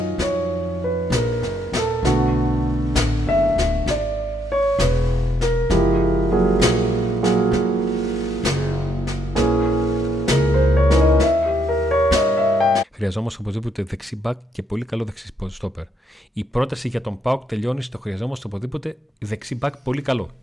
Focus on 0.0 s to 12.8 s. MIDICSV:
0, 0, Header, 1, 4, 480
1, 0, Start_track
1, 0, Tempo, 917431
1, 1064, Time_signature, 4, 2, 24, 8
1, 6715, End_track
2, 0, Start_track
2, 0, Title_t, "Grand piano"
2, 0, Program_c, 0, 0
2, 0, Control_c, 0, 64, 127
2, 0, Note_on_c, 0, 51, 44
2, 0, Note_on_c, 0, 54, 37
2, 0, Note_on_c, 0, 61, 40
2, 0, Note_on_c, 0, 65, 48
2, 0, Note_on_c, 0, 75, 66
2, 86, Note_off_c, 0, 75, 0
2, 116, Note_on_c, 0, 73, 61
2, 409, Note_off_c, 0, 73, 0
2, 440, Note_on_c, 0, 71, 57
2, 587, Note_off_c, 0, 71, 0
2, 602, Note_on_c, 0, 70, 53
2, 892, Note_off_c, 0, 70, 0
2, 925, Note_on_c, 0, 69, 60
2, 1070, Note_off_c, 0, 51, 0
2, 1070, Control_c, 0, 64, 0
2, 1071, Note_off_c, 0, 54, 0
2, 1071, Note_off_c, 0, 65, 0
2, 1071, Note_on_c, 0, 50, 53
2, 1072, Note_off_c, 0, 61, 0
2, 1072, Note_on_c, 0, 57, 47
2, 1073, Note_on_c, 0, 66, 57
2, 1074, Note_on_c, 0, 59, 45
2, 1169, Control_c, 0, 64, 127
2, 1643, Note_off_c, 0, 69, 0
2, 1719, Note_on_c, 0, 76, 81
2, 2011, Note_off_c, 0, 76, 0
2, 2028, Note_off_c, 0, 50, 0
2, 2029, Note_off_c, 0, 57, 0
2, 2029, Note_off_c, 0, 66, 0
2, 2030, Note_off_c, 0, 59, 0
2, 2031, Control_c, 0, 64, 0
2, 2042, Note_on_c, 0, 74, 66
2, 2333, Note_off_c, 0, 74, 0
2, 2364, Note_on_c, 0, 73, 77
2, 2509, Note_off_c, 0, 73, 0
2, 2521, Note_on_c, 0, 71, 57
2, 2810, Note_off_c, 0, 71, 0
2, 2836, Note_on_c, 0, 70, 67
2, 2982, Note_on_c, 0, 56, 50
2, 2984, Note_on_c, 0, 53, 53
2, 2986, Note_on_c, 0, 67, 65
2, 2987, Note_on_c, 0, 64, 54
2, 3084, Control_c, 0, 64, 127
2, 3275, Note_off_c, 0, 56, 0
2, 3276, Note_off_c, 0, 53, 0
2, 3277, Note_off_c, 0, 64, 0
2, 3277, Note_off_c, 0, 67, 0
2, 3305, Note_on_c, 0, 68, 65
2, 3306, Note_on_c, 0, 54, 58
2, 3306, Note_on_c, 0, 58, 49
2, 3307, Note_on_c, 0, 65, 47
2, 3554, Note_off_c, 0, 70, 0
2, 3719, Note_off_c, 0, 68, 0
2, 3720, Note_off_c, 0, 54, 0
2, 3720, Note_off_c, 0, 58, 0
2, 3720, Note_off_c, 0, 65, 0
2, 3781, Note_on_c, 0, 54, 57
2, 3781, Note_on_c, 0, 58, 53
2, 3782, Note_on_c, 0, 65, 53
2, 3783, Note_on_c, 0, 68, 62
2, 4383, Note_off_c, 0, 54, 0
2, 4383, Note_off_c, 0, 58, 0
2, 4384, Note_off_c, 0, 65, 0
2, 4384, Note_off_c, 0, 68, 0
2, 4894, Note_on_c, 0, 52, 57
2, 4894, Note_on_c, 0, 61, 53
2, 4898, Note_on_c, 0, 58, 54
2, 4900, Note_on_c, 0, 68, 67
2, 4902, Control_c, 0, 64, 0
2, 5005, Control_c, 0, 64, 127
2, 5189, Note_off_c, 0, 52, 0
2, 5189, Note_off_c, 0, 61, 0
2, 5191, Note_off_c, 0, 58, 0
2, 5192, Note_off_c, 0, 68, 0
2, 5395, Note_on_c, 0, 70, 68
2, 5515, Note_on_c, 0, 72, 66
2, 5545, Note_off_c, 0, 70, 0
2, 5633, Note_on_c, 0, 73, 76
2, 5686, Note_off_c, 0, 72, 0
2, 5702, Note_on_c, 0, 61, 50
2, 5705, Note_on_c, 0, 52, 57
2, 5705, Note_on_c, 0, 63, 49
2, 5705, Note_on_c, 0, 70, 64
2, 5742, Note_off_c, 0, 73, 0
2, 5762, Note_on_c, 0, 75, 68
2, 5841, Note_off_c, 0, 61, 0
2, 5842, Note_off_c, 0, 52, 0
2, 5842, Note_off_c, 0, 63, 0
2, 5842, Note_off_c, 0, 70, 0
2, 5845, Note_off_c, 0, 75, 0
2, 5865, Control_c, 0, 64, 0
2, 5872, Note_on_c, 0, 76, 71
2, 5952, Control_c, 0, 64, 127
2, 5995, Note_on_c, 0, 67, 45
2, 6024, Note_off_c, 0, 76, 0
2, 6114, Note_on_c, 0, 70, 68
2, 6167, Note_off_c, 0, 67, 0
2, 6223, Note_off_c, 0, 70, 0
2, 6232, Note_on_c, 0, 73, 79
2, 6322, Note_off_c, 0, 73, 0
2, 6357, Note_on_c, 0, 75, 69
2, 6475, Note_on_c, 0, 76, 68
2, 6509, Note_off_c, 0, 75, 0
2, 6595, Note_on_c, 0, 79, 80
2, 6650, Note_off_c, 0, 76, 0
2, 6706, Note_off_c, 0, 79, 0
2, 6715, End_track
3, 0, Start_track
3, 0, Title_t, "Upright bass"
3, 0, Program_c, 1, 32
3, 0, Note_on_c, 1, 42, 78
3, 85, Note_off_c, 1, 42, 0
3, 95, Note_on_c, 1, 41, 73
3, 566, Note_off_c, 1, 41, 0
3, 576, Note_on_c, 1, 34, 80
3, 741, Note_off_c, 1, 34, 0
3, 741, Note_on_c, 1, 30, 44
3, 899, Note_off_c, 1, 30, 0
3, 902, Note_on_c, 1, 27, 56
3, 1052, Note_off_c, 1, 27, 0
3, 1061, Note_on_c, 1, 35, 72
3, 1529, Note_off_c, 1, 35, 0
3, 1544, Note_on_c, 1, 33, 78
3, 1706, Note_off_c, 1, 33, 0
3, 1706, Note_on_c, 1, 30, 45
3, 1859, Note_off_c, 1, 30, 0
3, 1862, Note_on_c, 1, 26, 61
3, 2012, Note_off_c, 1, 26, 0
3, 2021, Note_on_c, 1, 32, 74
3, 2488, Note_off_c, 1, 32, 0
3, 2504, Note_on_c, 1, 28, 86
3, 2967, Note_off_c, 1, 28, 0
3, 2980, Note_on_c, 1, 30, 76
3, 3445, Note_off_c, 1, 30, 0
3, 3451, Note_on_c, 1, 34, 77
3, 3919, Note_off_c, 1, 34, 0
3, 3932, Note_on_c, 1, 32, 83
3, 4398, Note_off_c, 1, 32, 0
3, 4414, Note_on_c, 1, 30, 82
3, 4879, Note_off_c, 1, 30, 0
3, 4898, Note_on_c, 1, 34, 77
3, 5363, Note_off_c, 1, 34, 0
3, 5381, Note_on_c, 1, 37, 81
3, 5845, Note_off_c, 1, 37, 0
3, 5857, Note_on_c, 1, 39, 76
3, 6325, Note_off_c, 1, 39, 0
3, 6335, Note_on_c, 1, 43, 83
3, 6715, Note_off_c, 1, 43, 0
3, 6715, End_track
4, 0, Start_track
4, 0, Title_t, "Drums"
4, 100, Note_on_c, 9, 25, 37
4, 100, Note_on_c, 9, 38, 33
4, 153, Note_off_c, 9, 38, 0
4, 586, Note_on_c, 9, 38, 55
4, 586, Note_on_c, 9, 44, 53
4, 639, Note_off_c, 9, 38, 0
4, 639, Note_off_c, 9, 44, 0
4, 748, Note_on_c, 9, 38, 23
4, 801, Note_off_c, 9, 38, 0
4, 907, Note_on_c, 9, 38, 40
4, 915, Note_off_c, 9, 38, 0
4, 915, Note_on_c, 9, 38, 34
4, 968, Note_off_c, 9, 38, 0
4, 1071, Note_off_c, 9, 25, 0
4, 1071, Note_on_c, 9, 25, 42
4, 1071, Note_on_c, 9, 38, 38
4, 1124, Note_off_c, 9, 38, 0
4, 1546, Note_on_c, 9, 38, 57
4, 1546, Note_on_c, 9, 44, 52
4, 1599, Note_off_c, 9, 38, 0
4, 1599, Note_off_c, 9, 44, 0
4, 1874, Note_on_c, 9, 38, 34
4, 1926, Note_off_c, 9, 38, 0
4, 2027, Note_off_c, 9, 25, 0
4, 2027, Note_on_c, 9, 25, 40
4, 2027, Note_on_c, 9, 38, 38
4, 2079, Note_off_c, 9, 38, 0
4, 2508, Note_on_c, 9, 38, 50
4, 2508, Note_on_c, 9, 44, 51
4, 2561, Note_off_c, 9, 38, 0
4, 2561, Note_off_c, 9, 44, 0
4, 2831, Note_on_c, 9, 38, 33
4, 2883, Note_off_c, 9, 38, 0
4, 2983, Note_off_c, 9, 25, 0
4, 2983, Note_on_c, 9, 25, 48
4, 2983, Note_on_c, 9, 38, 39
4, 3035, Note_off_c, 9, 38, 0
4, 3461, Note_on_c, 9, 38, 56
4, 3461, Note_on_c, 9, 44, 61
4, 3513, Note_off_c, 9, 38, 0
4, 3513, Note_off_c, 9, 44, 0
4, 3788, Note_on_c, 9, 38, 36
4, 3840, Note_off_c, 9, 38, 0
4, 3940, Note_off_c, 9, 25, 0
4, 3940, Note_on_c, 9, 25, 43
4, 3940, Note_on_c, 9, 38, 35
4, 3992, Note_off_c, 9, 38, 0
4, 4419, Note_on_c, 9, 38, 55
4, 4419, Note_on_c, 9, 44, 44
4, 4471, Note_off_c, 9, 38, 0
4, 4471, Note_off_c, 9, 44, 0
4, 4746, Note_on_c, 9, 38, 31
4, 4798, Note_off_c, 9, 38, 0
4, 4897, Note_off_c, 9, 25, 0
4, 4897, Note_on_c, 9, 25, 43
4, 4897, Note_on_c, 9, 38, 40
4, 4950, Note_off_c, 9, 38, 0
4, 5378, Note_on_c, 9, 38, 55
4, 5378, Note_on_c, 9, 44, 59
4, 5430, Note_off_c, 9, 38, 0
4, 5430, Note_off_c, 9, 44, 0
4, 5707, Note_on_c, 9, 38, 36
4, 5759, Note_off_c, 9, 38, 0
4, 5859, Note_off_c, 9, 25, 0
4, 5859, Note_on_c, 9, 25, 39
4, 5859, Note_on_c, 9, 38, 34
4, 5911, Note_off_c, 9, 38, 0
4, 6340, Note_on_c, 9, 38, 53
4, 6340, Note_on_c, 9, 44, 49
4, 6393, Note_off_c, 9, 38, 0
4, 6393, Note_off_c, 9, 44, 0
4, 6671, Note_on_c, 9, 38, 31
4, 6715, Note_off_c, 9, 25, 0
4, 6715, Note_off_c, 9, 38, 0
4, 6715, End_track
0, 0, End_of_file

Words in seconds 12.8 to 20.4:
Χρειαζόμαστε οπωσδήποτε δεξί μπακ και πολύ καλό δεξί στόπερ. Η πρόταση για τον Πάουκ τελειώνει στο χρειαζόμαστε οπωσδήποτε δεξί μπακ πολύ καλό.